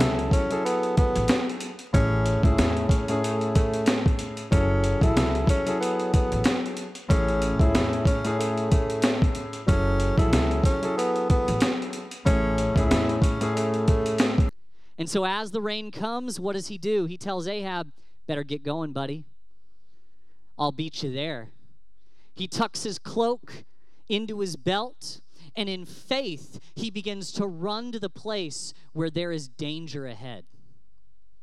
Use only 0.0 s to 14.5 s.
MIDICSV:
0, 0, Header, 1, 5, 480
1, 0, Start_track
1, 0, Key_signature, 3, "minor"
1, 0, Tempo, 645161
1, 1443, Time_signature, 4, 2, 24, 8
1, 10782, End_track
2, 0, Start_track
2, 0, Title_t, "Grand piano"
2, 0, Program_c, 0, 0
2, 0, Note_on_c, 0, 54, 86
2, 0, Note_on_c, 0, 64, 87
2, 0, Note_on_c, 0, 68, 88
2, 0, Note_on_c, 0, 69, 102
2, 331, Note_off_c, 0, 54, 0
2, 334, Note_off_c, 0, 64, 0
2, 337, Note_off_c, 0, 68, 0
2, 340, Note_off_c, 0, 69, 0
2, 371, Note_on_c, 0, 54, 84
2, 377, Note_on_c, 0, 64, 75
2, 384, Note_on_c, 0, 68, 85
2, 391, Note_on_c, 0, 69, 100
2, 1248, Note_off_c, 0, 54, 0
2, 1251, Note_off_c, 0, 64, 0
2, 1255, Note_off_c, 0, 68, 0
2, 1258, Note_off_c, 0, 69, 0
2, 1435, Note_on_c, 0, 45, 88
2, 1441, Note_on_c, 0, 57, 82
2, 1448, Note_on_c, 0, 61, 79
2, 1454, Note_on_c, 0, 68, 98
2, 1783, Note_off_c, 0, 45, 0
2, 1786, Note_off_c, 0, 57, 0
2, 1789, Note_off_c, 0, 61, 0
2, 1792, Note_off_c, 0, 68, 0
2, 1810, Note_on_c, 0, 45, 86
2, 1816, Note_on_c, 0, 57, 80
2, 1823, Note_on_c, 0, 61, 89
2, 1829, Note_on_c, 0, 68, 101
2, 2251, Note_off_c, 0, 45, 0
2, 2254, Note_off_c, 0, 57, 0
2, 2258, Note_off_c, 0, 61, 0
2, 2261, Note_off_c, 0, 68, 0
2, 2293, Note_on_c, 0, 45, 84
2, 2299, Note_on_c, 0, 57, 79
2, 2305, Note_on_c, 0, 61, 83
2, 2312, Note_on_c, 0, 68, 105
2, 3285, Note_off_c, 0, 45, 0
2, 3289, Note_off_c, 0, 57, 0
2, 3291, Note_off_c, 0, 61, 0
2, 3295, Note_off_c, 0, 68, 0
2, 3354, Note_on_c, 0, 54, 92
2, 3361, Note_on_c, 0, 64, 78
2, 3367, Note_on_c, 0, 68, 85
2, 3374, Note_on_c, 0, 69, 98
2, 3702, Note_off_c, 0, 54, 0
2, 3706, Note_off_c, 0, 64, 0
2, 3709, Note_off_c, 0, 68, 0
2, 3712, Note_off_c, 0, 69, 0
2, 3727, Note_on_c, 0, 54, 89
2, 3734, Note_on_c, 0, 64, 81
2, 3741, Note_on_c, 0, 68, 83
2, 3746, Note_on_c, 0, 69, 98
2, 4170, Note_off_c, 0, 54, 0
2, 4173, Note_off_c, 0, 64, 0
2, 4177, Note_off_c, 0, 68, 0
2, 4179, Note_off_c, 0, 69, 0
2, 4211, Note_on_c, 0, 54, 89
2, 4216, Note_on_c, 0, 64, 79
2, 4223, Note_on_c, 0, 68, 90
2, 4230, Note_on_c, 0, 69, 99
2, 5088, Note_off_c, 0, 54, 0
2, 5091, Note_off_c, 0, 64, 0
2, 5094, Note_off_c, 0, 68, 0
2, 5098, Note_off_c, 0, 69, 0
2, 5272, Note_on_c, 0, 45, 89
2, 5279, Note_on_c, 0, 57, 83
2, 5285, Note_on_c, 0, 61, 81
2, 5292, Note_on_c, 0, 68, 98
2, 5621, Note_off_c, 0, 45, 0
2, 5625, Note_off_c, 0, 57, 0
2, 5628, Note_off_c, 0, 61, 0
2, 5631, Note_off_c, 0, 68, 0
2, 5647, Note_on_c, 0, 45, 88
2, 5653, Note_on_c, 0, 57, 78
2, 5659, Note_on_c, 0, 61, 85
2, 5666, Note_on_c, 0, 68, 96
2, 6089, Note_off_c, 0, 45, 0
2, 6093, Note_off_c, 0, 57, 0
2, 6096, Note_off_c, 0, 61, 0
2, 6099, Note_off_c, 0, 68, 0
2, 6130, Note_on_c, 0, 45, 86
2, 6136, Note_on_c, 0, 57, 82
2, 6143, Note_on_c, 0, 61, 81
2, 6150, Note_on_c, 0, 68, 110
2, 7124, Note_off_c, 0, 45, 0
2, 7127, Note_off_c, 0, 57, 0
2, 7130, Note_off_c, 0, 61, 0
2, 7134, Note_off_c, 0, 68, 0
2, 7192, Note_on_c, 0, 54, 88
2, 7199, Note_on_c, 0, 64, 79
2, 7205, Note_on_c, 0, 68, 84
2, 7211, Note_on_c, 0, 69, 91
2, 7541, Note_off_c, 0, 54, 0
2, 7545, Note_off_c, 0, 64, 0
2, 7548, Note_off_c, 0, 68, 0
2, 7551, Note_off_c, 0, 69, 0
2, 7568, Note_on_c, 0, 54, 87
2, 7574, Note_on_c, 0, 64, 83
2, 7580, Note_on_c, 0, 68, 86
2, 7587, Note_on_c, 0, 69, 101
2, 8010, Note_off_c, 0, 54, 0
2, 8013, Note_off_c, 0, 64, 0
2, 8016, Note_off_c, 0, 68, 0
2, 8020, Note_off_c, 0, 69, 0
2, 8050, Note_on_c, 0, 54, 86
2, 8057, Note_on_c, 0, 64, 80
2, 8063, Note_on_c, 0, 68, 84
2, 8070, Note_on_c, 0, 69, 95
2, 8928, Note_off_c, 0, 54, 0
2, 8931, Note_off_c, 0, 64, 0
2, 8934, Note_off_c, 0, 68, 0
2, 8937, Note_off_c, 0, 69, 0
2, 9114, Note_on_c, 0, 45, 86
2, 9120, Note_on_c, 0, 57, 85
2, 9127, Note_on_c, 0, 61, 79
2, 9133, Note_on_c, 0, 68, 102
2, 9462, Note_off_c, 0, 45, 0
2, 9466, Note_off_c, 0, 57, 0
2, 9469, Note_off_c, 0, 61, 0
2, 9472, Note_off_c, 0, 68, 0
2, 9489, Note_on_c, 0, 45, 92
2, 9495, Note_on_c, 0, 57, 83
2, 9502, Note_on_c, 0, 61, 86
2, 9508, Note_on_c, 0, 68, 102
2, 9931, Note_off_c, 0, 45, 0
2, 9934, Note_off_c, 0, 57, 0
2, 9937, Note_off_c, 0, 61, 0
2, 9940, Note_off_c, 0, 68, 0
2, 9972, Note_on_c, 0, 45, 88
2, 9979, Note_on_c, 0, 57, 79
2, 9985, Note_on_c, 0, 61, 79
2, 9991, Note_on_c, 0, 68, 109
2, 10782, Note_off_c, 0, 45, 0
2, 10782, Note_off_c, 0, 57, 0
2, 10782, Note_off_c, 0, 61, 0
2, 10782, Note_off_c, 0, 68, 0
2, 10782, End_track
3, 0, Start_track
3, 0, Title_t, "Tenor saxophone"
3, 0, Program_c, 1, 66
3, 0, Note_on_c, 1, 64, 80
3, 221, Note_off_c, 1, 64, 0
3, 242, Note_on_c, 1, 61, 81
3, 459, Note_off_c, 1, 61, 0
3, 483, Note_on_c, 1, 59, 88
3, 699, Note_off_c, 1, 59, 0
3, 725, Note_on_c, 1, 59, 83
3, 1078, Note_off_c, 1, 59, 0
3, 1443, Note_on_c, 1, 61, 106
3, 1797, Note_off_c, 1, 61, 0
3, 1816, Note_on_c, 1, 64, 79
3, 2141, Note_off_c, 1, 64, 0
3, 2151, Note_on_c, 1, 61, 72
3, 2373, Note_off_c, 1, 61, 0
3, 2405, Note_on_c, 1, 57, 68
3, 2620, Note_off_c, 1, 57, 0
3, 2642, Note_on_c, 1, 57, 86
3, 2996, Note_off_c, 1, 57, 0
3, 3358, Note_on_c, 1, 61, 99
3, 3715, Note_off_c, 1, 61, 0
3, 3742, Note_on_c, 1, 64, 79
3, 4064, Note_off_c, 1, 64, 0
3, 4090, Note_on_c, 1, 61, 86
3, 4303, Note_off_c, 1, 61, 0
3, 4317, Note_on_c, 1, 59, 80
3, 4536, Note_off_c, 1, 59, 0
3, 4562, Note_on_c, 1, 59, 81
3, 4916, Note_off_c, 1, 59, 0
3, 5280, Note_on_c, 1, 61, 101
3, 5635, Note_off_c, 1, 61, 0
3, 5658, Note_on_c, 1, 64, 78
3, 5982, Note_off_c, 1, 64, 0
3, 6000, Note_on_c, 1, 61, 80
3, 6218, Note_off_c, 1, 61, 0
3, 6239, Note_on_c, 1, 57, 73
3, 6457, Note_off_c, 1, 57, 0
3, 6479, Note_on_c, 1, 57, 79
3, 6835, Note_off_c, 1, 57, 0
3, 7202, Note_on_c, 1, 61, 103
3, 7556, Note_off_c, 1, 61, 0
3, 7577, Note_on_c, 1, 64, 81
3, 7901, Note_off_c, 1, 64, 0
3, 7923, Note_on_c, 1, 61, 82
3, 8139, Note_off_c, 1, 61, 0
3, 8165, Note_on_c, 1, 59, 84
3, 8380, Note_off_c, 1, 59, 0
3, 8406, Note_on_c, 1, 59, 83
3, 8758, Note_off_c, 1, 59, 0
3, 9122, Note_on_c, 1, 61, 109
3, 9477, Note_off_c, 1, 61, 0
3, 9497, Note_on_c, 1, 64, 79
3, 9821, Note_off_c, 1, 64, 0
3, 9832, Note_on_c, 1, 61, 71
3, 10053, Note_off_c, 1, 61, 0
3, 10085, Note_on_c, 1, 57, 71
3, 10300, Note_off_c, 1, 57, 0
3, 10324, Note_on_c, 1, 57, 86
3, 10678, Note_off_c, 1, 57, 0
3, 10782, End_track
4, 0, Start_track
4, 0, Title_t, "Upright bass"
4, 0, Program_c, 2, 32
4, 6, Note_on_c, 2, 37, 96
4, 198, Note_off_c, 2, 37, 0
4, 862, Note_on_c, 2, 33, 94
4, 944, Note_off_c, 2, 33, 0
4, 1445, Note_on_c, 2, 33, 106
4, 1747, Note_off_c, 2, 33, 0
4, 1813, Note_on_c, 2, 37, 87
4, 1899, Note_off_c, 2, 37, 0
4, 1925, Note_on_c, 2, 40, 89
4, 2118, Note_off_c, 2, 40, 0
4, 3366, Note_on_c, 2, 30, 106
4, 3668, Note_off_c, 2, 30, 0
4, 3733, Note_on_c, 2, 33, 94
4, 3849, Note_off_c, 2, 33, 0
4, 3849, Note_on_c, 2, 37, 93
4, 4040, Note_off_c, 2, 37, 0
4, 4703, Note_on_c, 2, 33, 93
4, 4785, Note_off_c, 2, 33, 0
4, 5286, Note_on_c, 2, 33, 104
4, 5588, Note_off_c, 2, 33, 0
4, 5653, Note_on_c, 2, 37, 83
4, 5739, Note_off_c, 2, 37, 0
4, 5767, Note_on_c, 2, 40, 86
4, 5959, Note_off_c, 2, 40, 0
4, 7205, Note_on_c, 2, 30, 103
4, 7507, Note_off_c, 2, 30, 0
4, 7573, Note_on_c, 2, 33, 95
4, 7686, Note_off_c, 2, 33, 0
4, 7686, Note_on_c, 2, 37, 94
4, 7878, Note_off_c, 2, 37, 0
4, 8544, Note_on_c, 2, 33, 91
4, 8626, Note_off_c, 2, 33, 0
4, 9127, Note_on_c, 2, 33, 107
4, 9428, Note_off_c, 2, 33, 0
4, 9494, Note_on_c, 2, 37, 85
4, 9580, Note_off_c, 2, 37, 0
4, 9607, Note_on_c, 2, 40, 88
4, 9799, Note_off_c, 2, 40, 0
4, 10782, End_track
5, 0, Start_track
5, 0, Title_t, "Drums"
5, 2, Note_on_c, 9, 42, 95
5, 5, Note_on_c, 9, 38, 115
5, 77, Note_off_c, 9, 42, 0
5, 79, Note_off_c, 9, 38, 0
5, 140, Note_on_c, 9, 42, 36
5, 215, Note_off_c, 9, 42, 0
5, 233, Note_on_c, 9, 36, 89
5, 247, Note_on_c, 9, 42, 87
5, 307, Note_off_c, 9, 36, 0
5, 321, Note_off_c, 9, 42, 0
5, 376, Note_on_c, 9, 42, 60
5, 451, Note_off_c, 9, 42, 0
5, 493, Note_on_c, 9, 42, 87
5, 568, Note_off_c, 9, 42, 0
5, 620, Note_on_c, 9, 42, 36
5, 694, Note_off_c, 9, 42, 0
5, 724, Note_on_c, 9, 42, 72
5, 727, Note_on_c, 9, 36, 96
5, 798, Note_off_c, 9, 42, 0
5, 801, Note_off_c, 9, 36, 0
5, 860, Note_on_c, 9, 42, 61
5, 934, Note_off_c, 9, 42, 0
5, 952, Note_on_c, 9, 42, 96
5, 963, Note_on_c, 9, 38, 112
5, 1027, Note_off_c, 9, 42, 0
5, 1037, Note_off_c, 9, 38, 0
5, 1112, Note_on_c, 9, 42, 37
5, 1187, Note_off_c, 9, 42, 0
5, 1194, Note_on_c, 9, 42, 77
5, 1269, Note_off_c, 9, 42, 0
5, 1331, Note_on_c, 9, 42, 51
5, 1405, Note_off_c, 9, 42, 0
5, 1443, Note_on_c, 9, 36, 107
5, 1446, Note_on_c, 9, 42, 91
5, 1517, Note_off_c, 9, 36, 0
5, 1521, Note_off_c, 9, 42, 0
5, 1678, Note_on_c, 9, 42, 69
5, 1753, Note_off_c, 9, 42, 0
5, 1811, Note_on_c, 9, 36, 92
5, 1823, Note_on_c, 9, 42, 48
5, 1885, Note_off_c, 9, 36, 0
5, 1898, Note_off_c, 9, 42, 0
5, 1923, Note_on_c, 9, 42, 95
5, 1925, Note_on_c, 9, 38, 113
5, 1997, Note_off_c, 9, 42, 0
5, 2000, Note_off_c, 9, 38, 0
5, 2058, Note_on_c, 9, 42, 36
5, 2132, Note_off_c, 9, 42, 0
5, 2152, Note_on_c, 9, 36, 94
5, 2165, Note_on_c, 9, 42, 85
5, 2226, Note_off_c, 9, 36, 0
5, 2240, Note_off_c, 9, 42, 0
5, 2294, Note_on_c, 9, 42, 59
5, 2369, Note_off_c, 9, 42, 0
5, 2413, Note_on_c, 9, 42, 91
5, 2487, Note_off_c, 9, 42, 0
5, 2539, Note_on_c, 9, 42, 37
5, 2614, Note_off_c, 9, 42, 0
5, 2644, Note_on_c, 9, 42, 75
5, 2646, Note_on_c, 9, 36, 96
5, 2719, Note_off_c, 9, 42, 0
5, 2721, Note_off_c, 9, 36, 0
5, 2779, Note_on_c, 9, 42, 61
5, 2854, Note_off_c, 9, 42, 0
5, 2873, Note_on_c, 9, 42, 96
5, 2883, Note_on_c, 9, 38, 109
5, 2948, Note_off_c, 9, 42, 0
5, 2958, Note_off_c, 9, 38, 0
5, 3019, Note_on_c, 9, 36, 98
5, 3033, Note_on_c, 9, 42, 36
5, 3094, Note_off_c, 9, 36, 0
5, 3107, Note_off_c, 9, 42, 0
5, 3116, Note_on_c, 9, 42, 77
5, 3190, Note_off_c, 9, 42, 0
5, 3252, Note_on_c, 9, 42, 50
5, 3326, Note_off_c, 9, 42, 0
5, 3363, Note_on_c, 9, 36, 112
5, 3367, Note_on_c, 9, 42, 90
5, 3438, Note_off_c, 9, 36, 0
5, 3442, Note_off_c, 9, 42, 0
5, 3599, Note_on_c, 9, 42, 68
5, 3673, Note_off_c, 9, 42, 0
5, 3731, Note_on_c, 9, 36, 92
5, 3743, Note_on_c, 9, 42, 49
5, 3805, Note_off_c, 9, 36, 0
5, 3817, Note_off_c, 9, 42, 0
5, 3844, Note_on_c, 9, 42, 93
5, 3847, Note_on_c, 9, 38, 114
5, 3919, Note_off_c, 9, 42, 0
5, 3921, Note_off_c, 9, 38, 0
5, 3981, Note_on_c, 9, 42, 36
5, 4056, Note_off_c, 9, 42, 0
5, 4073, Note_on_c, 9, 36, 90
5, 4086, Note_on_c, 9, 42, 89
5, 4147, Note_off_c, 9, 36, 0
5, 4160, Note_off_c, 9, 42, 0
5, 4216, Note_on_c, 9, 42, 60
5, 4290, Note_off_c, 9, 42, 0
5, 4334, Note_on_c, 9, 42, 88
5, 4409, Note_off_c, 9, 42, 0
5, 4461, Note_on_c, 9, 42, 37
5, 4535, Note_off_c, 9, 42, 0
5, 4565, Note_on_c, 9, 42, 74
5, 4567, Note_on_c, 9, 36, 95
5, 4640, Note_off_c, 9, 42, 0
5, 4641, Note_off_c, 9, 36, 0
5, 4701, Note_on_c, 9, 42, 59
5, 4775, Note_off_c, 9, 42, 0
5, 4792, Note_on_c, 9, 42, 95
5, 4803, Note_on_c, 9, 38, 114
5, 4867, Note_off_c, 9, 42, 0
5, 4877, Note_off_c, 9, 38, 0
5, 4953, Note_on_c, 9, 42, 36
5, 5028, Note_off_c, 9, 42, 0
5, 5035, Note_on_c, 9, 42, 79
5, 5109, Note_off_c, 9, 42, 0
5, 5172, Note_on_c, 9, 42, 49
5, 5246, Note_off_c, 9, 42, 0
5, 5283, Note_on_c, 9, 36, 107
5, 5287, Note_on_c, 9, 42, 89
5, 5358, Note_off_c, 9, 36, 0
5, 5362, Note_off_c, 9, 42, 0
5, 5420, Note_on_c, 9, 42, 34
5, 5494, Note_off_c, 9, 42, 0
5, 5519, Note_on_c, 9, 42, 69
5, 5593, Note_off_c, 9, 42, 0
5, 5650, Note_on_c, 9, 36, 92
5, 5662, Note_on_c, 9, 42, 48
5, 5725, Note_off_c, 9, 36, 0
5, 5737, Note_off_c, 9, 42, 0
5, 5763, Note_on_c, 9, 42, 90
5, 5766, Note_on_c, 9, 38, 116
5, 5838, Note_off_c, 9, 42, 0
5, 5840, Note_off_c, 9, 38, 0
5, 5901, Note_on_c, 9, 42, 35
5, 5975, Note_off_c, 9, 42, 0
5, 5992, Note_on_c, 9, 36, 93
5, 6005, Note_on_c, 9, 42, 85
5, 6067, Note_off_c, 9, 36, 0
5, 6079, Note_off_c, 9, 42, 0
5, 6135, Note_on_c, 9, 42, 59
5, 6209, Note_off_c, 9, 42, 0
5, 6254, Note_on_c, 9, 42, 88
5, 6328, Note_off_c, 9, 42, 0
5, 6380, Note_on_c, 9, 42, 37
5, 6455, Note_off_c, 9, 42, 0
5, 6485, Note_on_c, 9, 42, 72
5, 6487, Note_on_c, 9, 36, 96
5, 6559, Note_off_c, 9, 42, 0
5, 6561, Note_off_c, 9, 36, 0
5, 6620, Note_on_c, 9, 42, 62
5, 6695, Note_off_c, 9, 42, 0
5, 6713, Note_on_c, 9, 42, 99
5, 6723, Note_on_c, 9, 38, 109
5, 6787, Note_off_c, 9, 42, 0
5, 6797, Note_off_c, 9, 38, 0
5, 6859, Note_on_c, 9, 36, 98
5, 6873, Note_on_c, 9, 42, 35
5, 6934, Note_off_c, 9, 36, 0
5, 6947, Note_off_c, 9, 42, 0
5, 6955, Note_on_c, 9, 42, 77
5, 7029, Note_off_c, 9, 42, 0
5, 7092, Note_on_c, 9, 42, 50
5, 7166, Note_off_c, 9, 42, 0
5, 7203, Note_on_c, 9, 36, 108
5, 7207, Note_on_c, 9, 42, 90
5, 7277, Note_off_c, 9, 36, 0
5, 7281, Note_off_c, 9, 42, 0
5, 7437, Note_on_c, 9, 42, 68
5, 7512, Note_off_c, 9, 42, 0
5, 7571, Note_on_c, 9, 36, 94
5, 7584, Note_on_c, 9, 42, 47
5, 7645, Note_off_c, 9, 36, 0
5, 7658, Note_off_c, 9, 42, 0
5, 7684, Note_on_c, 9, 42, 93
5, 7686, Note_on_c, 9, 38, 112
5, 7758, Note_off_c, 9, 42, 0
5, 7761, Note_off_c, 9, 38, 0
5, 7821, Note_on_c, 9, 42, 35
5, 7895, Note_off_c, 9, 42, 0
5, 7913, Note_on_c, 9, 36, 90
5, 7926, Note_on_c, 9, 42, 88
5, 7988, Note_off_c, 9, 36, 0
5, 8000, Note_off_c, 9, 42, 0
5, 8056, Note_on_c, 9, 42, 58
5, 8130, Note_off_c, 9, 42, 0
5, 8176, Note_on_c, 9, 42, 90
5, 8250, Note_off_c, 9, 42, 0
5, 8300, Note_on_c, 9, 42, 36
5, 8375, Note_off_c, 9, 42, 0
5, 8405, Note_on_c, 9, 42, 72
5, 8407, Note_on_c, 9, 36, 92
5, 8480, Note_off_c, 9, 42, 0
5, 8482, Note_off_c, 9, 36, 0
5, 8541, Note_on_c, 9, 42, 61
5, 8615, Note_off_c, 9, 42, 0
5, 8634, Note_on_c, 9, 42, 97
5, 8644, Note_on_c, 9, 38, 112
5, 8708, Note_off_c, 9, 42, 0
5, 8718, Note_off_c, 9, 38, 0
5, 8795, Note_on_c, 9, 42, 34
5, 8869, Note_off_c, 9, 42, 0
5, 8876, Note_on_c, 9, 42, 77
5, 8951, Note_off_c, 9, 42, 0
5, 9013, Note_on_c, 9, 42, 52
5, 9087, Note_off_c, 9, 42, 0
5, 9124, Note_on_c, 9, 36, 110
5, 9127, Note_on_c, 9, 42, 93
5, 9198, Note_off_c, 9, 36, 0
5, 9202, Note_off_c, 9, 42, 0
5, 9361, Note_on_c, 9, 42, 68
5, 9435, Note_off_c, 9, 42, 0
5, 9492, Note_on_c, 9, 36, 97
5, 9505, Note_on_c, 9, 42, 49
5, 9566, Note_off_c, 9, 36, 0
5, 9579, Note_off_c, 9, 42, 0
5, 9605, Note_on_c, 9, 42, 91
5, 9607, Note_on_c, 9, 38, 119
5, 9679, Note_off_c, 9, 42, 0
5, 9682, Note_off_c, 9, 38, 0
5, 9742, Note_on_c, 9, 42, 35
5, 9816, Note_off_c, 9, 42, 0
5, 9834, Note_on_c, 9, 36, 93
5, 9847, Note_on_c, 9, 42, 86
5, 9908, Note_off_c, 9, 36, 0
5, 9921, Note_off_c, 9, 42, 0
5, 9977, Note_on_c, 9, 42, 60
5, 10051, Note_off_c, 9, 42, 0
5, 10095, Note_on_c, 9, 42, 88
5, 10170, Note_off_c, 9, 42, 0
5, 10220, Note_on_c, 9, 42, 36
5, 10295, Note_off_c, 9, 42, 0
5, 10325, Note_on_c, 9, 42, 74
5, 10327, Note_on_c, 9, 36, 95
5, 10399, Note_off_c, 9, 42, 0
5, 10402, Note_off_c, 9, 36, 0
5, 10460, Note_on_c, 9, 42, 59
5, 10534, Note_off_c, 9, 42, 0
5, 10553, Note_on_c, 9, 42, 96
5, 10564, Note_on_c, 9, 38, 112
5, 10628, Note_off_c, 9, 42, 0
5, 10638, Note_off_c, 9, 38, 0
5, 10701, Note_on_c, 9, 36, 99
5, 10715, Note_on_c, 9, 42, 36
5, 10775, Note_off_c, 9, 36, 0
5, 10782, Note_off_c, 9, 42, 0
5, 10782, End_track
0, 0, End_of_file